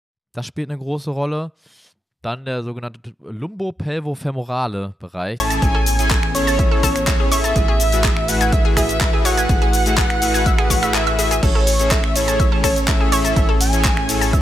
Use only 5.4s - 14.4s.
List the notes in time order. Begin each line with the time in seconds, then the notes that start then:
Already playing: A1 E3 A3 C#4 A5
5.40 A2 C#4 E4 G#4 A4 E5
5.50 A5, closed hi-hat, shaker
5.62 A1 A2 B3 C#4 E4 G#4 A4 C#5 G#5, kick, closed hi-hat, shaker
5.75 A4
5.86 open hi-hat, shaker
5.99 A2 C#4 E4 G#4 A4 C#5 G#5, closed hi-hat, shaker
6.11 A4, kick, clap, closed hi-hat, shaker
6.23 finger snap
6.35 A2 C#4 E4 G#4 A4 C#5, open hi-hat, shaker
6.47 A5, open hi-hat, shaker
6.59 E5, kick, closed hi-hat, shaker
6.71 A2 C#4 E4 G#4 A4 C#5
6.83 A4, kick, open hi-hat, shaker
6.96 finger snap, closed hi-hat, shaker
7.07 A2 C#4 E4 G#4 A4 C#5, kick, clap, closed hi-hat, shaker
7.20 G#4
7.32 C#4 E4 G#4 A4 C#5 E5, open hi-hat, shaker
7.44 A5, closed hi-hat, shaker
7.56 A1 A3 E4 F#4 G#4 B4 E5, kick, closed hi-hat, shaker
7.68 G#4
7.80 open hi-hat, shaker
7.92 A3 E4 F#4 G#4 B4 E5, closed hi-hat, shaker
8.04 G#4, kick, clap, closed hi-hat, shaker
8.17 finger snap
8.28 A3 E4 F#4 G#4 B4 E5 F#5, open hi-hat, shaker
8.41 G#5, closed hi-hat, shaker
8.52 E5, kick, closed hi-hat, shaker
8.65 A3 E4 F#4 G#4 B4 E5
8.77 G#4 E5, finger snap, kick, open hi-hat, shaker
8.89 closed hi-hat, shaker
9.01 A3 E4 F#4 G#4 B4 E5, kick, clap, closed hi-hat, shaker
9.13 G#4
9.25 A3 E4 F#4 G#4 B4 C#5 F#5, open hi-hat, shaker
9.37 G#5, closed hi-hat, shaker
9.49 A1 A3 E4 F#4 G#4 B4 E5, kick, closed hi-hat, shaker
9.62 G#4, closed hi-hat
9.73 open hi-hat, shaker
9.86 A3 E4 F#4 G#4 B4 E5, closed hi-hat, shaker
9.98 G#4, kick, clap, closed hi-hat, shaker
10.10 finger snap, closed hi-hat
10.22 A3 E4 F#4 G#4 B4 E5, open hi-hat, shaker
10.34 G#5, open hi-hat, shaker
10.46 E5, kick, closed hi-hat, shaker
10.58 A3 E4 F#4 G#4 B4 E5, finger snap, closed hi-hat
10.70 C#5, kick, open hi-hat, shaker
10.83 A3 E4 F#4 G#4 B4 E5, finger snap, closed hi-hat, shaker
10.94 G#4 E5, clap, closed hi-hat, shaker
11.07 E5, closed hi-hat
11.19 A3 E4 F#4 G#4 B4 E5 G#5, open hi-hat, shaker
11.31 G#4, closed hi-hat, shaker
11.43 A1 A2 E3 C#4 E4 G#4 A4 C#5, kick, closed hi-hat, ride, crash, shaker
11.55 A4
11.67 open hi-hat, ride, shaker
11.79 A2 C#4 E4 G#4 A4 C#5, closed hi-hat, shaker
11.91 A4 E5, kick, clap, closed hi-hat, shaker
12.04 finger snap
12.15 A2 C#4 E4 G#4 A4 C#5, open hi-hat, ride, shaker
12.28 A5, closed hi-hat, shaker
12.40 E5, kick, closed hi-hat, ride, shaker
12.52 A2 C#4 E4 G#4 A4 C#5
12.64 A4 C#5, finger snap, kick, open hi-hat, ride, shaker
12.76 closed hi-hat, shaker
12.88 A2 C#4 E4 G#4 A4 C#5 E5, kick, clap, closed hi-hat, ride, shaker
13.00 G#4
13.12 A2 C#4 E4 G#4 A4 C#5 E5, open hi-hat, ride, shaker
13.25 A5, closed hi-hat, shaker
13.36 A1 A2 C#4 E4 G#4 A4 C#5 E5, kick, closed hi-hat, ride, shaker
13.49 A4
13.61 G#5, open hi-hat, ride, shaker
13.73 A2 C#4 E4 G#4 A4 C#5, closed hi-hat, shaker
13.85 A4, kick, clap, closed hi-hat, shaker
13.97 finger snap
14.09 A2 C#4 E4 G#4 A4 C#5, open hi-hat, ride, shaker
14.21 A5, open hi-hat, shaker
14.33 E5, kick, closed hi-hat, ride, shaker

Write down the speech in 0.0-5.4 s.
Das spielt eine große Rolle. Dann der sogenannte Lumbopelvofemorale Bereich.